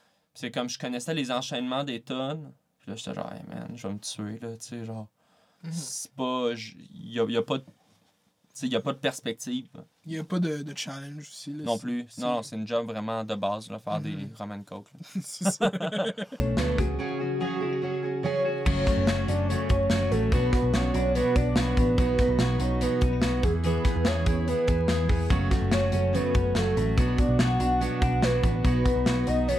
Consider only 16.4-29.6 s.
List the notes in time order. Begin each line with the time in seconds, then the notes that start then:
Already playing: B1 B2 A3 A4 C#5
16.40 A3 D4
16.56 D2 B2 F#3 A3 D4 A4 B4, snare, closed hi-hat
16.78 C#2 C#3 C#4 F#4 G#4, kick, closed hi-hat
16.99 C#3 F#3 C#4 F#4 G#4
17.19 C#4 F#4 G#4
17.40 C#3 F#3 C#4 F#4 G#4
17.60 C#4 E4 F#4 G#4
17.73 F#4
17.82 F#3 C#4 F#4 G#4
18.03 C#4 F#4 G#4
18.23 C#3 F#3 C#4 F#4 G#4 C#5
18.44 C#4 F#4 G#4
18.65 F#1 F#2 C#3 F#3 A3 C#4 F#4 C#5, kick, crash
18.86 F#3 A3 C#4 F#4, kick, snare, closed hi-hat
18.97 F#1
19.07 F#1 F#3 A3 C#4 F#4, snare, closed hi-hat
19.28 F#1 F#3 A3 C#4 F#4 D5, closed hi-hat
19.48 F#2 C#3 F#3 A3 C#4 F#4 C#5, closed hi-hat
19.69 F#1 F#3 A3 C#4 F#4, kick, closed hi-hat
19.90 F#1 F#3 A3 C#4, snare, closed hi-hat
19.94 F#4
20.11 A1 F#3 A3 C#4 F#4 A4, closed hi-hat
20.32 B1 B2 F#3 B3 D4 F#4 B4, kick, closed hi-hat
20.52 B3 D4 F#4, kick, snare, closed hi-hat
20.63 B1
20.73 B1 F#3 B3 D4 F#4 C#5, snare, closed hi-hat
20.94 B1 B3 D4 F#4, closed hi-hat
21.15 B2 F#3 B3 D4 F#4 B4, closed hi-hat
21.36 B1 B3 D4 F#4 D5, kick, closed hi-hat
21.56 B1 F#3 B3 D4 B4, snare, closed hi-hat
21.60 F#4
21.77 A1 B3 D4 F#4, kick, closed hi-hat
21.98 B1 B2 F#3 B3 D#4 F#4 B4, kick, closed hi-hat
22.18 B3 D#4 F#4, kick, snare, closed hi-hat
22.28 B1
22.39 B1 F#3 B3 D#4 F#4, snare, closed hi-hat
22.60 B1 B3 D#4 F#4 C#5, closed hi-hat
22.81 B2 F#3 B3 D#4 F#4 B4, closed hi-hat
23.01 B1 B3 C#4 D#4 F#4, kick, closed hi-hat
23.13 D#4
23.22 B1 F#3 B3 D#4, snare, closed hi-hat
23.26 F#4
23.43 E2 E3 B3 E4 G#4, kick, closed hi-hat
23.64 E3 B3 E4 G#4 B4, closed hi-hat
23.84 B3 E4 G#4, kick, snare, closed hi-hat
23.96 E2
24.05 E2 E3 B3 E4 G#4 C#5, snare, closed hi-hat
24.26 E2 B3 E4 G#4, kick, closed hi-hat
24.47 E3 B3 E4 G#4 B4, closed hi-hat
24.67 E2 B3 E4 G#4 B4, kick, closed hi-hat
24.87 E2 E3 B3 E4 G#4, snare, closed hi-hat
25.09 E2 B3 E4 G#4, kick, open hi-hat
25.29 F#1 F#2 C#3 F#3 A3 C#4 F#4, kick, closed hi-hat
25.51 F#3 A3 C#4 F#4, kick, snare, closed hi-hat
25.62 F#1
25.71 F#1 F#3 A3 C#4 F#4 C#5, snare, closed hi-hat
25.92 F#1 F#3 A3 C#4 F#4 C#5, closed hi-hat
26.13 F#2 C#3 F#3 A3 C#4 F#4 B4, closed hi-hat
26.34 F#1 F#3 A3 C#4 F#4, kick, closed hi-hat
26.55 F#1 F#3 A3 C#4 F#4 A4, snare, closed hi-hat
26.76 A1 F#3 A3 C#4 F#4, closed hi-hat
26.97 B1 B2 F#3 B3 D4 F#4 B4, kick, closed hi-hat
27.18 B3 D4 F#4 D5, kick, closed hi-hat
27.29 B1
27.39 B1 F#3 B3 D4 F#4 F#5, snare, closed hi-hat
27.60 B1 B3 D4 F#4, closed hi-hat
27.80 B2 F#3 B3 D4 F#4, closed hi-hat
28.02 B1 B3 D4 F#4, kick, closed hi-hat
28.22 B1 F#3 B3 D4 F#4 B4, snare, closed hi-hat
28.43 A1 B3 D4 F#4, kick, closed hi-hat
28.64 B1 B2 F#3 B3 D#4 F#4 B4, kick, closed hi-hat
28.85 B3 D#4 F#4, kick, closed hi-hat
28.96 B1
29.06 B1 F#3 B3 D#4 F#4, snare, closed hi-hat
29.27 B1 B3 D#4 F#4 D#5, closed hi-hat
29.48 B2 F#3 B3 D#4 F#4 C#5, closed hi-hat